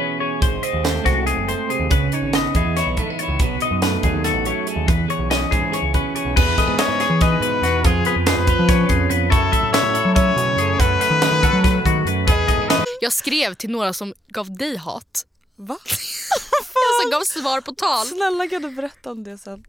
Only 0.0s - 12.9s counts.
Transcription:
Already playing: E2 E3 G#4
0.00 B2 C#4 B4
0.20 G#4 C#5
0.40 G#1 G#2 C5, kick, closed hi-hat
0.63 C4 D#5, closed hi-hat
0.73 D#2
0.84 A3 C5, snare, closed hi-hat
1.04 C2 G#3 C4 F#4, kick, snare, closed hi-hat
1.15 C2
1.27 G#2 G#4, closed hi-hat
1.37 F#1
1.48 A2 C5, closed hi-hat
1.69 C3 G#4, closed hi-hat
1.80 D#2
1.90 C#2 C#3 B4, kick, closed hi-hat
2.12 D#4 C#5, closed hi-hat
2.22 G#1
2.33 B3 D#5, snare, closed hi-hat
2.55 E2 E3 D#4 G#4, kick, closed hi-hat
2.65 E2
2.77 E4 C#5, snare, closed hi-hat
2.86 B1
2.97 G#2 A3 B4, kick, closed hi-hat
3.10 B3
3.19 E4 C#5, closed hi-hat
3.28 C#2
3.39 B1 B2 B4, kick, closed hi-hat
3.60 D#5, closed hi-hat
3.65 D#4
3.71 F#2
3.82 A3 B4, snare, closed hi-hat
4.03 D#2 F#3 D#4 G#4, kick, closed hi-hat
4.13 D#2
4.24 F#4 A4, snare, closed hi-hat
4.33 A1
4.45 F#2 A3 C#5, closed hi-hat
4.67 G#4 A4, closed hi-hat
4.76 D#2
4.86 E2 B4, kick, closed hi-hat
5.08 G#4 C#5, closed hi-hat
5.19 B1
5.30 C#4 D#5, snare, closed hi-hat
5.51 G#2 E3 G#4, kick, closed hi-hat
5.62 G#2
5.72 G#4 C#5, closed hi-hat
5.83 C#2
5.93 B2 C#4 B4, kick, closed hi-hat
6.15 G#4 C#5, closed hi-hat
6.25 B1
6.36 E2 G#4 B4, kick, crash
6.58 A3 D#5, kick, snare, closed hi-hat
6.67 G#2 B3
6.78 E3 C#5 D#5, snare, closed hi-hat
6.88 G#2
7.00 G#4, snare, closed hi-hat
7.10 E3
7.21 D#4 B4 D#5, kick, snare, closed hi-hat
7.40 G#2 B2 B4, closed hi-hat
7.62 E2 B3 F#4, snare, closed hi-hat
7.84 F2 F4 G#4, kick, closed hi-hat
8.05 B3 G#4 B4, closed hi-hat
8.16 F2
8.26 F3 G#4 B4, snare, closed hi-hat
8.37 F2
8.47 F4 B4, kick, closed hi-hat
8.59 F3
8.69 C#4 C#5, kick, snare, closed hi-hat
8.87 F2 G#4, kick, closed hi-hat
9.10 F2 B3 B4, closed hi-hat
9.29 F#2 E4 A4 C#5, kick, closed hi-hat
9.51 A3 E5, kick, closed hi-hat
9.63 A2
9.73 F#3 C#5 E5, snare, closed hi-hat
9.83 A2
9.94 E4 A4, closed hi-hat
10.05 F#3
10.15 C#4 C#5 E5, kick, closed hi-hat
10.36 B2 C#3 C#5, closed hi-hat
10.56 F#2 A3 G#4, closed hi-hat
10.79 F#2 F#4 A4 B4, kick, closed hi-hat
11.01 A3 B4, snare, closed hi-hat
11.10 D#3
11.22 F#3 G#4, snare, closed hi-hat
11.31 D#3
11.43 F#4 A4, kick, closed hi-hat
11.53 F#3
11.64 A2 B4, kick, snare, closed hi-hat
11.85 G#2 D#3 F#4, kick, closed hi-hat
12.05 F#2 B4, closed hi-hat
12.27 E2 E3 B3 G#4 B4, kick, closed hi-hat
12.32 D#4
12.48 A3 D#5, kick, closed hi-hat
12.57 G#2
12.62 B3
12.69 E3 B4 D#5, snare, closed hi-hat
12.79 G#2

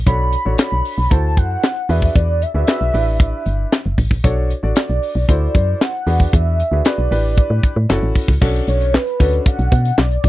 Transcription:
0.06 B1 D4 F#4 A4 C#5 B5, kick, closed hi-hat
0.33 closed hi-hat
0.45 A1 D4 F#4 A4 C#5
0.58 B5, snare, clap, closed hi-hat
0.72 B1
0.85 open hi-hat
0.98 B1
1.10 D2 E4 F#4 A4 C5 A5, kick, closed hi-hat
1.37 F#2 F#5, kick, closed hi-hat
1.63 snare, clap, closed hi-hat
1.89 E2 D4 F#4 G#4 B4 E5, open hi-hat
2.02 kick
2.15 E2 D5, kick, closed hi-hat
2.42 E5, closed hi-hat
2.54 D2 D4 F#4 G#4 B4 E5
2.67 D4 F#4 G#4 B4, snare, clap, closed hi-hat
2.81 B1
2.93 A1 D4 E4 G4 B4, open hi-hat
3.20 kick, closed hi-hat
3.46 G1, closed hi-hat
3.72 snare, clap, closed hi-hat
3.86 F#1
3.98 A1, kick, open hi-hat
4.11 A#1, kick
4.24 B1 D4 F#4 A4 C#5, kick, closed hi-hat
4.50 closed hi-hat
4.63 A1 D4 F#4 A4 D5
4.76 D5, snare, clap, closed hi-hat
4.90 B1
5.03 open hi-hat
5.15 B1
5.28 D2 E4 F#4 A4 C5 D5, kick, closed hi-hat
5.55 F#2, kick, closed hi-hat
5.81 F#5, snare, clap, closed hi-hat
6.07 E2 D4 F#4 G#4 B4, open hi-hat
6.20 kick
6.33 E2 E5, kick, closed hi-hat
6.60 closed hi-hat
6.72 D2 D4 F#4 G#4 B4
6.85 D4 F#4 G#4 B4 D5, snare, clap, closed hi-hat
6.98 B1
7.11 A1 D4 E4 G4 B4, open hi-hat
7.38 kick, closed hi-hat
7.50 A2
7.63 kick, closed hi-hat
7.76 A2
7.89 F#1 C#4 E4 F#4 A4, snare, clap, closed hi-hat
8.03 A1
8.15 kick, open hi-hat
8.28 C#2, kick
8.41 B1 C#4 D4 F#4 A4, kick, crash
8.55 closed hi-hat
8.68 B1 C#5, closed hi-hat
8.81 closed hi-hat
8.94 B4, snare, clap
9.07 closed hi-hat
9.19 D2 C#4 D4 F#4 A4, kick, open hi-hat
9.33 closed hi-hat
9.46 F#5, kick, closed hi-hat
9.59 B1, closed hi-hat
9.72 B2, kick, closed hi-hat
9.85 closed hi-hat
9.98 B1 D5, snare, clap
10.11 closed hi-hat
10.24 C#2, kick, open hi-hat

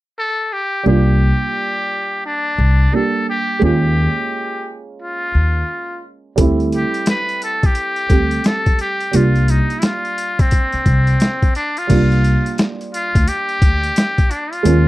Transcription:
0.19 A4
0.53 G4
0.84 C2 G3 A#3 D4
0.88 F4 G4
2.26 D4
2.58 C2
2.92 G3 A#3 D4 G4 A4
3.29 G4
3.59 D#2 G#3 A#3 C#4
3.64 F4 G4
5.02 F4
5.35 D#2
6.36 D2 G3 A3 C4, kick, closed hi-hat
6.40 E4
6.60 closed hi-hat
6.72 G4, closed hi-hat
6.94 closed hi-hat
7.06 B4, snare, closed hi-hat
7.29 closed hi-hat
7.42 A4, closed hi-hat
7.63 G4, kick, closed hi-hat
7.75 closed hi-hat
7.96 closed hi-hat
8.09 D2 G3 A3 C4 G4, kick, closed hi-hat
8.31 closed hi-hat
8.44 A4, snare, closed hi-hat
8.66 kick, closed hi-hat
8.79 G4, closed hi-hat
9.00 closed hi-hat
9.11 C2 G3 A#3 D4, closed hi-hat
9.16 F4
9.36 closed hi-hat
9.48 D#4, closed hi-hat
9.70 closed hi-hat
9.79 E4, closed hi-hat
9.83 F4, snare
10.05 closed hi-hat
10.18 closed hi-hat
10.39 C4, kick, closed hi-hat
10.51 kick, closed hi-hat
10.73 muted upright bass stroke, closed hi-hat
10.86 C2, kick, closed hi-hat
11.07 closed hi-hat
11.20 snare, closed hi-hat
11.42 kick, closed hi-hat
11.55 D4, closed hi-hat
11.77 F4, closed hi-hat
11.87 C2 G3 A#3 D4, kick, closed hi-hat, crash
11.92 F4
12.12 closed hi-hat
12.24 closed hi-hat
12.46 closed hi-hat
12.58 snare, closed hi-hat
12.81 closed hi-hat
12.94 F4, closed hi-hat
13.15 D2, kick, closed hi-hat
13.28 G4, closed hi-hat
13.49 closed hi-hat
13.62 D2, kick, closed hi-hat
13.84 closed hi-hat
13.96 snare, closed hi-hat
14.18 kick, closed hi-hat
14.31 D4, closed hi-hat
14.53 F4, closed hi-hat
14.63 D#2 G#3 A#3 C#4, closed hi-hat
14.67 F4

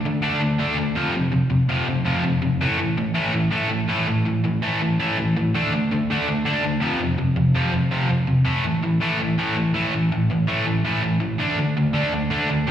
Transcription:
0.05 D3 A3
0.22 D3 A3 D4
0.40 D3 A3
0.59 D3 A3 D4
0.78 D3 A3
0.96 F2 C3 F3
1.15 F2 C3
1.32 F2 C3
1.50 F2 C3
1.69 F2 C3 F3
1.88 F2 C3
2.05 F2 C3 F3
2.23 F2 C3
2.42 F2 C3
2.61 A2 E3 A3
2.79 A2 E3
2.98 A2 E3
3.14 A2 E3 A3
3.33 A2 E3
3.51 A2 E3 A3
3.70 A2 E3
3.89 A2 E3 A3
4.08 A2 E3
4.26 A2 E3
4.45 A2 E3
4.63 A2 E3 A3
4.82 A2 E3
5.00 A2 E3 A3
5.18 A2 E3
5.37 A2 E3
5.55 D3 A3 D4
5.73 D3 A3
5.92 D3 A3
6.11 D3 A3 D4
6.29 D3 A3
6.46 D3 A3 D4
6.63 D3 A3
6.81 F2 C3 F3
7.00 F2 C3
7.18 F2 C3
7.36 F2 C3
7.55 F2 C3 F3
7.72 F2 C3
7.91 F2 C3 F3
8.09 F2 C3
8.27 F2 C3
8.45 A2 E3 A3
8.64 A2 E3
8.83 A2 E3
9.00 A2 E3 A3
9.20 A2 E3
9.38 A2 E3 A3
9.57 A2 E3
9.74 A2 E3 A3
9.93 A2 E3
10.12 A2 E3
10.30 A2 E3
10.47 A2 E3 A3
10.66 A2 E3
10.84 A2 E3 A3
11.03 A2 E3
11.20 A2 E3
11.39 D3 A3 D4
11.58 D3 A3
11.77 D3 A3
11.94 D3 A3 D4
12.13 D3 A3
12.30 D3 A3 D4
12.50 D3 A3
12.67 F2 C3

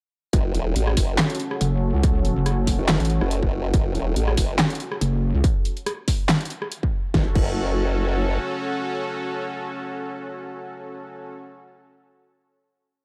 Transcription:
0.33 F#1 C#4 F#4 A4, kick, closed hi-hat
0.55 E1, closed hi-hat
0.76 A1, closed hi-hat
0.87 cross-stick
0.97 F#1, kick, open hi-hat
1.18 snare, clap, closed hi-hat
1.30 closed hi-hat
1.35 closed hi-hat
1.40 closed hi-hat
1.51 cross-stick
1.61 F#1, closed hi-hat
1.94 C#2
2.03 kick, closed hi-hat
2.25 closed hi-hat
2.36 F#1
2.46 cross-stick, closed hi-hat
2.67 kick, open hi-hat
2.79 F#1
2.89 snare, clap, closed hi-hat
3.00 A1, closed hi-hat
3.05 closed hi-hat
3.10 closed hi-hat
3.21 F#1, cross-stick
3.31 closed hi-hat
3.43 F#1, kick
3.74 F#1, kick, closed hi-hat
3.95 E1, closed hi-hat
4.16 A1, closed hi-hat
4.28 cross-stick
4.37 F#1, kick, open hi-hat
4.59 snare, clap, closed hi-hat
4.70 closed hi-hat
4.75 closed hi-hat
4.80 closed hi-hat
4.92 cross-stick
5.01 F#1, closed hi-hat
5.34 C#2
5.44 kick, closed hi-hat
5.65 closed hi-hat
5.77 closed hi-hat
5.86 cross-stick, closed hi-hat
6.08 kick, open hi-hat
6.29 snare, clap, closed hi-hat
6.41 closed hi-hat
6.45 closed hi-hat
6.50 closed hi-hat
6.62 cross-stick
6.72 closed hi-hat
6.83 kick
7.14 F#1 C#4 F#4 A4, kick, snare
7.35 F#1, kick, crash

